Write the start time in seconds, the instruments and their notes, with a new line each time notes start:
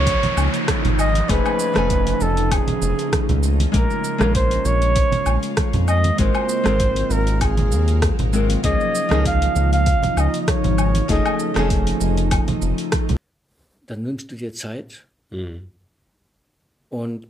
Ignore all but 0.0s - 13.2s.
Already playing: analog synth bass C#2, ambient pad C#3 F3 A#3 D#4, nylon-string guitar F3 A#3 C#4 D#4 G#4, flugelhorn C#5, downlifter
0.07 kick, open hi-hat, shaker
0.23 open hi-hat, high conga, low conga, shaker
0.37 analog synth bass C#2, low woodblock, shaker
0.54 open hi-hat, shaker
0.68 kick, cross-stick, open hi-hat, high conga, shaker
0.85 analog synth bass G#1, open hi-hat, low conga, shaker
0.99 flugelhorn D#5, low woodblock, shaker
1.14 open hi-hat, high conga, shaker
1.28 analog synth bass F1, nylon-string guitar F3 A3 C#4 D#4 G#4, ambient pad F3 A3, flugelhorn B4, kick, open hi-hat, shaker
1.46 low woodblock, shaker
1.59 shaker
1.74 analog synth bass F1, nylon-string guitar F3 A3 C#4 D#4, cross-stick, open hi-hat, high conga, shaker
1.78 nylon-string guitar G#5
1.90 kick, open hi-hat, shaker
2.07 open hi-hat, shaker
2.21 analog synth bass F1, flugelhorn A4, shaker
2.37 open hi-hat, shaker
2.52 flugelhorn G#4, kick, open hi-hat, low woodblock, shaker
2.68 open hi-hat, high conga, low conga, shaker
2.82 analog synth bass F1, shaker
2.99 open hi-hat, shaker
3.12 kick, cross-stick, open hi-hat, high conga, shaker
3.29 analog synth bass C#2, open hi-hat, low conga, shaker
3.43 shaker
3.60 open hi-hat, high conga, shaker
3.72 analog synth bass A#1, nylon-string guitar G#3 A#3 C#4 F4 A#4, ambient pad G#3 A#3 F4, flugelhorn A#4, kick, open hi-hat, shaker
3.90 shaker
4.04 shaker
4.18 analog synth bass A#1, nylon-string guitar G#3 A#3 C#4 F4, cross-stick, high conga, shaker
4.23 nylon-string guitar A#4
4.35 flugelhorn C5, kick, open hi-hat, shaker
4.51 open hi-hat, shaker
4.65 analog synth bass A#1, flugelhorn C#5, high conga, shaker
4.82 open hi-hat, shaker
4.96 kick, open hi-hat, shaker
5.12 open hi-hat, high conga, low conga, shaker
5.26 analog synth bass A#1, low woodblock, shaker
5.43 open hi-hat, shaker
5.57 kick, cross-stick, open hi-hat, high conga, shaker
5.73 analog synth bass F2, open hi-hat, low conga, shaker
5.88 flugelhorn D#5, low woodblock, shaker
6.04 open hi-hat, high conga, shaker
6.18 analog synth bass G#1, ambient pad C3 F#3 F5, nylon-string guitar G#3 C4 F4 F#4 A#4, flugelhorn C5, kick, open hi-hat, shaker
6.35 low woodblock, shaker
6.49 shaker
6.64 analog synth bass G#1, nylon-string guitar G#3 C4 F4 F#4, cross-stick, open hi-hat, high conga, shaker
6.68 nylon-string guitar A#4
6.80 kick, open hi-hat, shaker
6.96 open hi-hat, shaker
7.10 analog synth bass G#1, flugelhorn A#4, shaker
7.27 open hi-hat, shaker
7.41 flugelhorn G#4, kick, open hi-hat, low woodblock, shaker
7.57 open hi-hat, high conga, low conga, shaker
7.72 analog synth bass D#2, shaker
7.88 open hi-hat, shaker
8.02 kick, cross-stick, open hi-hat, high conga, shaker
8.19 analog synth bass G#1, open hi-hat, low conga, shaker
8.33 nylon-string guitar G#3 C4 F4 F#4 A#4, shaker
8.50 open hi-hat, high conga, shaker
8.63 analog synth bass C#2, ambient pad C#3 F3 D#4, nylon-string guitar F3 A#3 C#4 D#4 G#4, flugelhorn D#5, kick, open hi-hat, shaker
8.81 shaker
8.95 shaker
9.09 analog synth bass C#2, nylon-string guitar F3 A#3 C#4 D#4, cross-stick, high conga, shaker
9.13 nylon-string guitar G#4
9.25 flugelhorn F5, kick, open hi-hat, shaker
9.42 open hi-hat, shaker
9.56 analog synth bass C#2, high conga, shaker
9.73 flugelhorn F5, open hi-hat, shaker
9.86 kick, open hi-hat, shaker
10.03 open hi-hat, high conga, low conga, shaker
10.17 analog synth bass C#2, flugelhorn D#5, low woodblock, shaker
10.34 open hi-hat, shaker
10.42 flugelhorn D#5
10.48 flugelhorn C#5, kick, cross-stick, open hi-hat, high conga, shaker
10.64 analog synth bass G#1, open hi-hat, low conga, shaker
10.78 low woodblock, shaker
10.95 open hi-hat, high conga, shaker
11.08 analog synth bass F1, nylon-string guitar F3 A3 C#4 D#4 G#4, ambient pad F3 A3, flugelhorn D#5, kick, open hi-hat, shaker
11.26 low woodblock, shaker
11.39 shaker
11.54 analog synth bass F1, nylon-string guitar F3 A3 C#4 D#4, cross-stick, open hi-hat, high conga, shaker
11.59 nylon-string guitar G#4
11.70 kick, open hi-hat, shaker
11.87 open hi-hat, shaker
12.01 analog synth bass F1, shaker
12.18 open hi-hat, shaker
12.31 kick, open hi-hat, low woodblock, shaker
12.48 open hi-hat, high conga, low conga, shaker
12.62 analog synth bass F1, shaker
12.78 open hi-hat, shaker
12.92 kick, cross-stick, open hi-hat, high conga, shaker
13.09 analog synth bass C#2, open hi-hat, low conga, shaker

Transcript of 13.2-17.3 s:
dann nimmst du dir Zeit mhm. Und